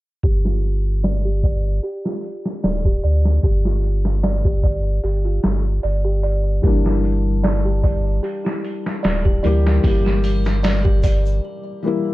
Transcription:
0.23 G1 G4, kick, open hi-hat
0.45 F4, snare
0.63 open hi-hat
1.03 D5, snare, open hi-hat
1.25 G4
1.43 D5, kick, open hi-hat
1.83 G4, open hi-hat
2.05 F4, snare
2.23 open hi-hat
2.46 snare
2.63 D1 D5, snare, open hi-hat
2.85 G4, kick
3.03 D2 D5, open hi-hat
3.25 snare
3.43 G1 G4, kick, open hi-hat
3.65 F4, snare
3.83 open hi-hat
4.05 snare
4.23 D5, snare, open hi-hat
4.45 G4, kick
4.63 D5, kick, open hi-hat
5.04 G1 G4, open hi-hat
5.25 F4, closed hi-hat
5.43 G1, snare, open hi-hat
5.83 G1 D5, open hi-hat
6.05 G4
6.23 D5, open hi-hat
6.62 G1 E3 G3 A#3 G4, kick, open hi-hat, shaker
6.67 D4
6.85 E4, snare
7.04 open hi-hat, triangle, shaker
7.27 shaker
7.43 D5, snare, open hi-hat, shaker
7.65 G4, triangle
7.83 D5, kick, open hi-hat, shaker
8.06 shaker
8.23 G4, open hi-hat, shaker
8.45 E4, snare
8.64 open hi-hat, shaker
8.86 snare, shaker
9.03 D1 D5, snare, open hi-hat, shaker
9.25 G4, kick
9.43 D2 E3 G3 A#3 G4 D5, open hi-hat, shaker
9.66 snare, shaker
9.82 G1 E3 G3 A#3 G4, kick, open hi-hat, shaker
9.87 G4
10.05 E4, snare
10.24 open hi-hat, triangle, shaker
10.45 snare, shaker
10.63 D5, snare, open hi-hat, shaker
10.84 G4, kick
11.03 D5, kick, open hi-hat, shaker
11.26 shaker
11.83 E3 G3 A#3
11.87 E4

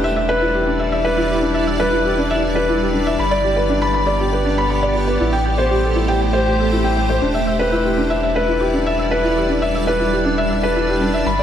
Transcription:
Already playing: E1 G3 D4 E4 G4 B4 D5 E5
0.04 E5
0.16 E5
0.29 B4
0.41 E4
0.54 G4
0.67 D4
0.79 E5
0.92 E5
1.05 B4
1.17 E4
1.29 G4
1.42 D4
1.54 E5
1.67 E5
1.80 B4
1.92 E4
2.05 G4
2.18 D4
2.31 E5
2.43 E5
2.55 B4
2.69 E4
2.81 G4
2.93 D4
3.07 E5
3.19 G1 B3 G4 B5
3.31 D5
3.44 G4
3.56 B4
3.69 D4
3.82 B5
3.94 B5
4.07 D5
4.20 G4
4.33 B4
4.45 D4
4.58 B5
4.70 B5
4.83 D5
4.95 G4
5.08 B4
5.20 A1 A3 E4 C5
5.33 G5
5.45 G5
5.58 C5
5.71 G4
5.83 A4
5.96 E4
6.08 G5
6.21 G5
6.33 C5
6.46 G4
6.59 A4
6.72 E4
6.84 G5
6.97 G5
7.10 C5
7.22 E1 G3 D4 E4 D5
7.34 E5
7.47 E5
7.59 B4
7.72 E4
7.85 G4
7.98 D4
8.10 E5
8.23 E5
8.36 B4
8.48 E4
8.61 G4
8.74 D4
8.86 E5
8.99 E5
9.11 B4
9.24 D4 E4
9.37 G4
9.49 D4
9.62 E5
9.75 E5
9.87 B4
10.00 E4
10.13 G4
10.25 D4
10.38 E5
10.51 E5
10.63 B4
10.76 E4
10.89 G4
11.01 D4
11.14 E5
11.26 G1 B5
11.39 D5

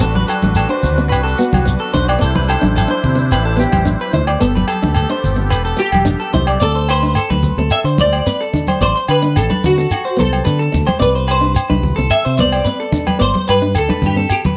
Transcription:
Already playing: D4 F#4
0.00 A1 C4 A4 B4, shekere
0.15 B4, high conga
0.28 A4, low agogo, shekere
0.42 A1 D4, high conga, shekere
0.55 A4, low agogo, shekere
0.69 D4 C5
0.83 D2, low conga, shekere
0.98 C4, shekere
1.09 C2 B4, low agogo, shekere
1.23 A4, shekere
1.38 B3 F#4, shekere
1.53 C2, high conga, low conga, low agogo, shekere
1.65 C4, shekere
1.80 A4
1.93 B1 D4 C5, low conga, shekere
2.08 D5, low agogo
2.19 C4 E4 A4 C5, shekere
2.23 C2
2.35 B4, high conga
2.49 A4, low agogo, shekere
2.61 A1 D4, high conga, shekere
2.76 A4, low agogo, shekere
2.88 D4 C5
3.04 C3, low conga
3.15 C4, shekere
3.32 A1 B4, low agogo, shekere
3.45 A4
3.57 B3 G4, shekere
3.72 A1, high conga, low conga, low agogo, shekere
3.85 D4, shekere
4.01 B4
4.13 D2 E4 C5, low conga, shekere
4.27 D5, low agogo
4.40 G1 B3 G4 A4, shekere
4.55 B4, high conga, shekere
4.68 A4, low agogo, shekere
4.82 D2 D4, high conga
4.95 A4, low agogo, shekere
5.10 D4 C5, shekere
5.24 G1, low conga, shekere
5.36 C4, shekere
5.50 E1 B4, low agogo, shekere
5.65 A4, shekere
5.77 G4, muted nylon-string guitar stroke, shekere
5.92 E1, high conga, low agogo, shekere
6.05 D4, shekere
6.20 A4, shekere
6.33 C2 E4 C5, high conga, low conga, shekere
6.47 D5, low agogo, shekere
6.60 D2 C4 A4 D5, shekere
6.75 C5, shekere
6.89 B4 C5, low agogo, shekere
7.03 D4, shekere
7.15 A4, low agogo, shekere
7.30 D2 D4 B4, high conga
7.43 low conga, shekere
7.57 D2 C4 A4, shekere
7.70 E5, low agogo, shekere
7.84 D3 C5, shekere
7.98 D2 C5 D5, high conga, shekere
8.13 low agogo
8.26 C4 B4, shekere
8.41 A4, shekere
8.53 D4, low conga, shekere
8.67 C5, high conga, low agogo
8.81 A1 C4 C5 D5, shekere
8.96 C5, shekere
9.08 D3 B4, low agogo, shekere
9.22 D4, shekere
9.36 A1 A4, low agogo, shekere
9.50 D4 B4, high conga
9.64 D3 F#4, low conga, shekere
9.77 C4 A4, shekere
9.91 F#4, low agogo, shekere
10.05 C5, shekere
10.17 C2 B3 A4 C5, high conga, shekere
10.33 low agogo
10.45 D3 C4 B4, shekere
10.59 A4, shekere
10.72 D2 D4, low conga, shekere
10.87 C5, high conga, low agogo
10.99 C2 C4 B4 D5, shekere
11.15 C5, shekere
11.28 B4 C5, low agogo, shekere
11.41 D4, shekere
11.55 muted clean electric guitar stroke, low agogo, shekere
11.70 C2 D4 B4, high conga
11.83 low conga
11.96 C2 C4 A4, shekere
12.10 E5, low agogo, shekere
12.24 C3 C5, shekere
12.37 C2 B3 C5 D5, high conga, shekere
12.52 low agogo
12.65 C4 B4, shekere
12.80 A4, shekere
12.92 D4, low conga, shekere
13.07 B4, high conga, low agogo
13.19 G1 B3 C5 D5, shekere
13.34 C5, high conga, shekere
13.48 G2 B4, low agogo, shekere
13.62 D4, shekere
13.75 D2 A4, low agogo, shekere
13.88 D4 B4, high conga, shekere
14.02 G2, low conga, shekere
14.06 G4
14.16 C4 A4, shekere
14.30 G4, low agogo, shekere
14.44 B4, high conga, low conga, shekere

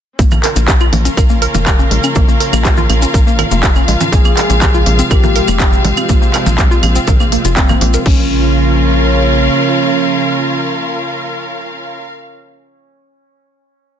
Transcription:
0.19 A#1 C#3 F3 A#3 C#4 F4, kick, closed hi-hat, maracas
0.31 A#3, low conga, claves, maracas
0.37 F4 A#4
0.44 A#4, clap, open hi-hat
0.56 A#1 A#3, closed hi-hat, maracas
0.68 G4, kick, clap, closed hi-hat, maracas
0.80 F4, claves, maracas
0.93 A#1 A#3, open hi-hat, low conga
1.05 C#4 F5, closed hi-hat, maracas
1.17 A#1 A#4, kick, closed hi-hat, claves, maracas
1.29 A#3, maracas
1.42 A#4, open hi-hat
1.55 F1 A#3, closed hi-hat, low conga, maracas
1.67 G4, kick, clap, closed hi-hat, claves, maracas
1.79 C#4, maracas
1.91 A#1 G#3, open hi-hat
2.04 C#4, closed hi-hat, claves, maracas
2.15 A#1 A#3, kick, closed hi-hat, low conga, maracas
2.28 A#3, maracas
2.40 A#4, open hi-hat
2.53 A#1 A#3, closed hi-hat, claves, maracas
2.65 G4, kick, clap, closed hi-hat, maracas
2.77 F4, low conga, maracas
2.90 A#1 A#3, open hi-hat, claves
3.02 C#4, closed hi-hat, maracas
3.14 A#1 A#4, kick, closed hi-hat, maracas
3.27 A#3, maracas
3.39 A#4, open hi-hat, low conga, claves
3.51 F1 A#3, closed hi-hat, maracas
3.63 G4, kick, clap, closed hi-hat, maracas
3.75 C#4, claves, maracas
3.88 A#1 G#3, open hi-hat
4.00 C#4, closed hi-hat, low conga, maracas
4.12 A#1 C3 G#3 A#3 C4 G#4, kick, closed hi-hat, maracas
4.25 A#3, claves, maracas
4.35 G#3 A#4, clap, open hi-hat
4.50 A#1 A#3, closed hi-hat, maracas
4.61 G4, kick, clap, closed hi-hat, low conga, claves, maracas
4.74 F4, maracas
4.86 A#1 A#3, open hi-hat
4.99 C4, closed hi-hat, maracas
5.11 A#1 G4 A#4, kick, closed hi-hat, claves, maracas
5.23 A#3, low conga, maracas
5.36 A#4, open hi-hat
5.48 F1 A#3, closed hi-hat, claves, maracas
5.60 G4, kick, clap, closed hi-hat, maracas
5.73 C4, maracas
5.85 A#1 G#3, open hi-hat, low conga
5.97 C4, closed hi-hat, claves, maracas
6.09 A#1 A#3, kick, closed hi-hat, maracas
6.22 A#3, maracas
6.34 A#4, clap, open hi-hat, claves
6.46 A#1 A#3, closed hi-hat, low conga, maracas
6.58 G4, kick, clap, closed hi-hat, maracas
6.71 F4, maracas
6.83 A#1 A#3, open hi-hat, claves
6.95 C4, closed hi-hat, maracas
7.07 A#1 A#4, kick, closed hi-hat, low conga, maracas
7.20 A#3, claves, maracas
7.32 A#3, open hi-hat
7.45 F1 F4, closed hi-hat, maracas
7.57 C4 A#4, kick, clap, closed hi-hat, maracas
7.69 A#3, low conga, claves, maracas
7.81 A#1 A#3, open hi-hat
7.93 A#4, closed hi-hat, maracas
8.06 A#1 C#3 F3 A#3 C#4 F4, kick, crash
8.13 F4
8.21 A#4
8.28 F5

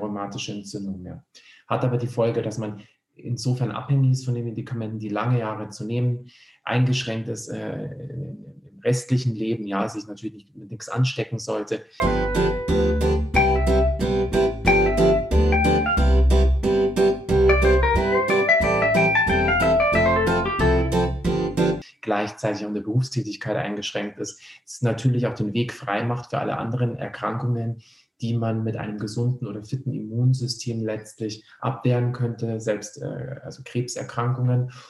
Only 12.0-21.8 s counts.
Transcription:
12.01 G1 D3 F3 B3 D4 G4
12.07 B4
12.35 D3 F3 B3 D4 G4
12.68 D2 D3 F3 B3 D4 G4
13.01 D3 F3 B3 D4 G4
13.34 C2 C3 G3 B3 E4 G4 G5
13.56 E5
13.67 C3 G3 B3 E4 G4
13.99 B1 C3 G3 B3 E4 G4
14.32 A1 C3 G3 B3 E4 G4
14.65 G1 D3 F3 B3 D4 G4 G5
14.86 E5
14.97 D3 F3 B3 D4 G4
15.31 D2 D3 F3 B3 D4 G4
15.52 G5
15.64 D3 F3 B3 D4 G4
15.86 F5
15.97 C2 C3 G3 B3 E4 G4
16.30 C3 G3 B3 E4 G4
16.63 G1 C3 G3 B3 E4 G4
16.96 C3 G3 B3 E4 G4
17.29 C2 C3 G3 B3 E4 G4
17.49 D5
17.62 C3 G3 B3 E4 G4 C5
17.83 A#4
17.94 G2 C3 G3 B3 E4 G4 B4
18.16 C5
18.28 C3 G3 B3 E4 G4 D5
18.49 E5
18.60 A1 E3 G3 C4 E4 A4 D5
18.82 E5
18.94 E3 G3 C4 E4 A4 G5
19.15 A5
19.26 E1 E3 G3 C4 E4 A4 G5
19.48 F5
19.60 E3 G3 C4 E4 A4 E5
19.80 D5
19.92 F1 F3 C4 E4 A4 E5
20.06 C5
20.16 A4
20.27 F3 C4 E4 F4 A4
20.46 G4
20.59 C2 F3 C4 E4 A4
20.78 E4
20.92 F3 C4 E4 A4
21.24 G1 D3 F3 B3 D4 G4
21.57 D3 F3 B3 D4 G4

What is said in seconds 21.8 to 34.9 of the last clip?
gleichzeitig auch in der Berufstätigkeit eingeschränkt ist, es natürlich auch den Weg frei macht für alle anderen Erkrankungen, die man mit einem gesunden oder fitten Immunsystem letztlich abwehren könnte, selbst äh, also Krebserkrankungen.